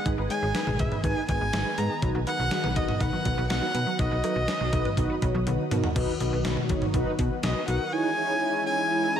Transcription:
Already playing: analog synth pad D#3 G#3 B3 G#4
0.06 fm bass G#1, analog polysynth D#4 G#4 B4, synth arpeggio sound G#4, kick, closed hi-hat
0.18 fm bass G#1, synth arpeggio sound B4
0.30 synth arpeggio sound G#3, analog polysynth D#4 G#4 C#5, erhu G#5, closed hi-hat
0.42 fm bass G#1, synth arpeggio sound G#4
0.55 analog polysynth D#4 G#4 B4, synth arpeggio sound B4, snare, closed hi-hat
0.67 fm bass G#1, synth arpeggio sound G#3, mid tom
0.79 fm bass G#1, analog polysynth D#4 G#4 B4, erhu E5, kick, closed hi-hat
0.92 synth arpeggio sound B4, mid tom
1.04 fm bass G#1, analog polysynth D#4 G#4 B4, erhu G#5, kick, closed hi-hat
1.16 synth arpeggio sound G#4
1.29 fm bass G#1, analog polysynth D#4 G#4 B4, synth arpeggio sound B4, erhu G#5, kick, closed hi-hat
1.41 fm bass G#1, synth arpeggio sound G#3
1.53 fm bass G#1, analog polysynth D#4 G#4 B4, synth arpeggio sound G#4, snare, closed hi-hat
1.78 fm bass G#2, synth arpeggio sound G#3, analog polysynth D#4 G#4 B4, erhu A#5, closed hi-hat
1.90 synth arpeggio sound G#4
2.02 fm bass B1, synth arpeggio sound F#3, analog synth pad F#3 F#4, analog polysynth D#4 F#4 B4, kick, closed hi-hat
2.15 fm bass B1, synth arpeggio sound F#4
2.27 analog polysynth D#4 F#4 B4, synth arpeggio sound B4, erhu F#5, closed hi-hat
2.39 fm bass B1, synth arpeggio sound F#3
2.51 analog polysynth D#4 F#4 G#4, synth arpeggio sound F#4, snare, closed hi-hat
2.64 fm bass B1, synth arpeggio sound B4, mid tom
2.76 fm bass B1, synth arpeggio sound F#3, analog polysynth D#4 F#4 B4, erhu D#5, kick, closed hi-hat
2.89 synth arpeggio sound F#4, mid tom
3.00 fm bass B1, analog polysynth D#4 F#4 B4, synth arpeggio sound B4, erhu F#5, kick, closed hi-hat
3.13 synth arpeggio sound F#3
3.25 fm bass B1, analog polysynth D#4 F#4 B4, synth arpeggio sound F#4, kick, closed hi-hat
3.38 fm bass B1, synth arpeggio sound B4
3.50 fm bass B1, synth arpeggio sound F#3, analog polysynth D#4 F#4 B4, erhu F#5, snare, closed hi-hat
3.62 synth arpeggio sound F#4
3.75 fm bass B2, analog polysynth D#4 F#4 B4, synth arpeggio sound B4, closed hi-hat
3.87 synth arpeggio sound F#3
3.99 fm bass B1, analog polysynth D#4 F#4 B4, synth arpeggio sound F#4, erhu D#5, kick, closed hi-hat
4.11 fm bass B1, synth arpeggio sound B4
4.24 synth arpeggio sound F#3, analog polysynth D#4 F#4 B4, closed hi-hat, cowbell
4.36 fm bass B1, synth arpeggio sound F#4
4.48 analog polysynth D#4 F#4 B4, synth arpeggio sound B4, snare, closed hi-hat
4.61 fm bass B1, synth arpeggio sound F#3
4.73 fm bass B1, analog polysynth D#4 F#4 B4, kick, closed hi-hat, cowbell
4.85 synth arpeggio sound B4, mid tom
4.97 fm bass B1, analog polysynth D#4 F#4 B4, kick, closed hi-hat
5.10 synth arpeggio sound F#4
5.22 fm bass B1, analog polysynth D#4 F#4 C#5, synth arpeggio sound B4, kick, closed hi-hat
5.34 fm bass B1, synth arpeggio sound F#3
5.47 fm bass B1, analog polysynth D#4 F#4 B4, synth arpeggio sound F#4, closed hi-hat, high tom
5.71 fm bass B2, synth arpeggio sound F#3, analog polysynth D#4 F#4 A#4, closed hi-hat, mid tom
5.84 synth arpeggio sound F#4, floor tom
5.96 fm bass B1, analog synth pad D#3 F#3 B3 F#4, analog polysynth D#4 F#4 B4, kick, closed hi-hat, crash
6.20 fm bass B1, analog polysynth D#4 F#4 B4, closed hi-hat
6.33 fm bass B1
6.45 fm bass B1, analog polysynth D#4 F#4 B4, snare, closed hi-hat
6.57 mid tom
6.69 fm bass B1, analog polysynth D#4 F#4 C#5, kick, closed hi-hat
6.82 mid tom
6.94 fm bass B1, analog polysynth D#4 F#4 B4, kick, closed hi-hat
7.19 fm bass B2, analog polysynth D#4 F#4 B4, kick, closed hi-hat
7.43 fm bass B1, analog polysynth D#4 F#4 B4, erhu D#5, snare, closed hi-hat
7.68 fm bass B1, analog polysynth D#4 F#4 A#4, erhu F#5, closed hi-hat
7.93 analog synth pad E3 G#3 C#4 E4, analog polysynth D#4 E4 G#4 C#5, erhu G#5
8.17 analog polysynth D#4 E4 G#4 C#5
8.42 analog polysynth D#4 E4 G#4 C#5
8.66 analog polysynth D#4 E4 G#4 C#5, erhu G#5
8.91 analog polysynth D#4 E4 G#4 C#5
9.15 analog polysynth D#4 E4 G#4 C#5, erhu A#5

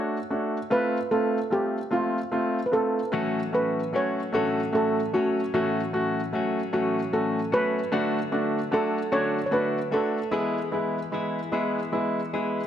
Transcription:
Already playing: grand piano A3 D4 F#4, steel pan C#5
0.30 grand piano A3 D4 F#4
0.70 grand piano A3 C4 F4, steel pan B4
1.11 grand piano A3 C4 F4, steel pan A4
1.50 grand piano A3 C4 F4, steel pan G4
1.91 grand piano A3 C4 F4, steel pan F4
2.32 grand piano A3 C4 F4
2.66 steel pan B4
2.72 grand piano A3 C4 F4, steel pan A4
3.12 clean electric guitar A2 E3 F#3 A3 C#4 F#4, grand piano A3 C#4 F#4
3.53 grand piano A3 C#4 F#4, steel pan B4
3.93 clean electric guitar F#3 A3 C#4 F#4, grand piano A3 C#4 F#4, steel pan C#5
4.33 clean electric guitar A2 E3 F#3 A3 C#4 F#4, grand piano A3 C#4 F#4, steel pan A4
4.73 grand piano A3 C#4 F#4, steel pan A4
5.13 clean electric guitar F#3 A3 C#4 F#4, grand piano A3 C#4 F#4, steel pan F#4
5.54 clean electric guitar A2 E3 F#3 A3 C#4 F#4, grand piano A3 C#4 F#4, steel pan F#4
5.93 grand piano A3 C#4 F#4
6.33 clean electric guitar F#3 A3 C#4 F#4, grand piano A3 C#4 F#4
6.73 clean electric guitar A2 E3 F#3 A3 C#4 F#4, grand piano A3 C#4 F#4, steel pan F#4
7.13 grand piano A3 C#4 F#4, steel pan A4
7.52 clean electric guitar F#3 A3 C#4 F#4, grand piano A3 C#4 F#4, steel pan B4
7.92 clean electric guitar D3 F#3 A3 D4 F#4, grand piano A3 D4 F#4
8.32 grand piano A3 D4 F#4
8.71 clean electric guitar F#3 A3 D4 F#4, grand piano A3 D4 F#4, steel pan A4
9.12 clean electric guitar D3 F#3 A3 D4 F#4, grand piano A3 D4 F#4, steel pan C#5
9.46 steel pan C#5
9.51 grand piano A3 D4 F#4, steel pan B4
9.91 grand piano A3 D4 F#4, clean electric guitar A3 D4 F#4, steel pan A4
10.31 clean electric guitar E3 B3 E4 G#4, grand piano G#3 B3 E4, steel pan G#4
10.71 grand piano G#3 B3 E4
11.12 clean electric guitar E3 B3 E4 G#4, grand piano G#3 B3 E4
11.52 clean electric guitar E3 B3 E4 G#4, grand piano G#3 B3 E4
11.92 grand piano G#3 B3 E4
12.33 grand piano G#3 B3 E4, clean electric guitar B3 E4 G#4

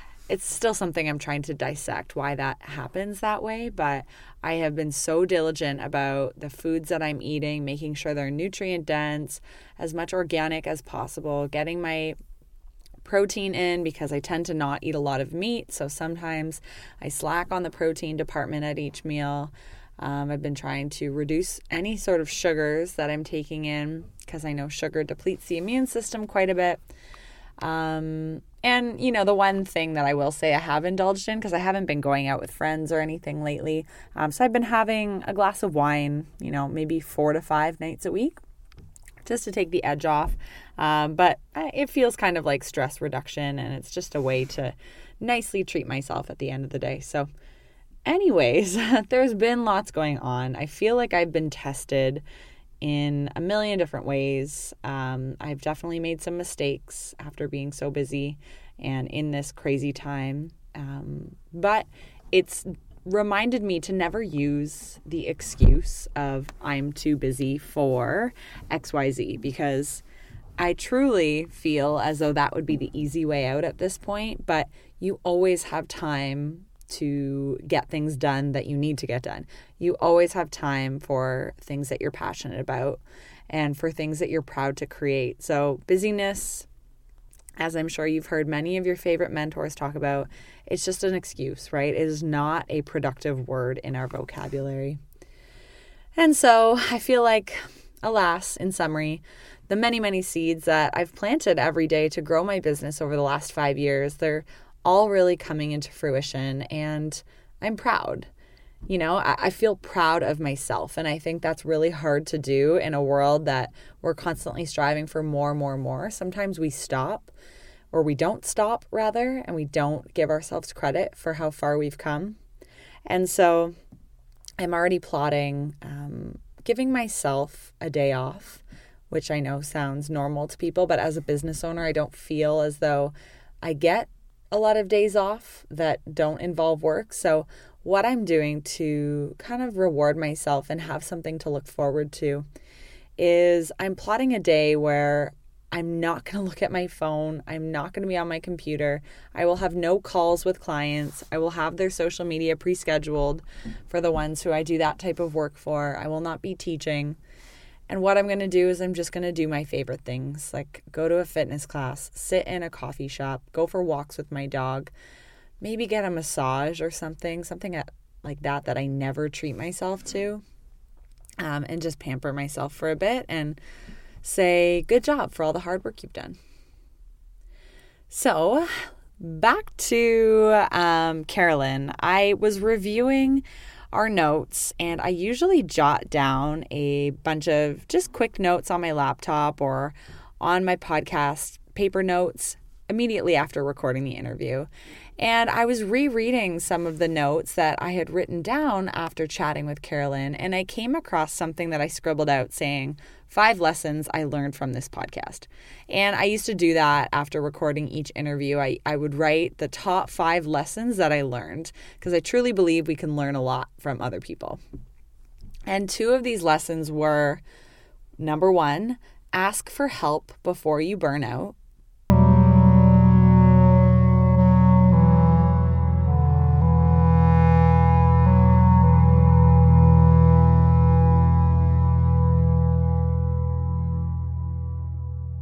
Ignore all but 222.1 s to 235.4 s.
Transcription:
Already playing: synth drone E2 B2
222.12 bass clarinet F#3
224.37 bass clarinet F#3
224.92 bass clarinet E3
226.03 bass clarinet D3
226.61 bass clarinet E3
228.26 bass clarinet F#3
228.83 bass clarinet E3

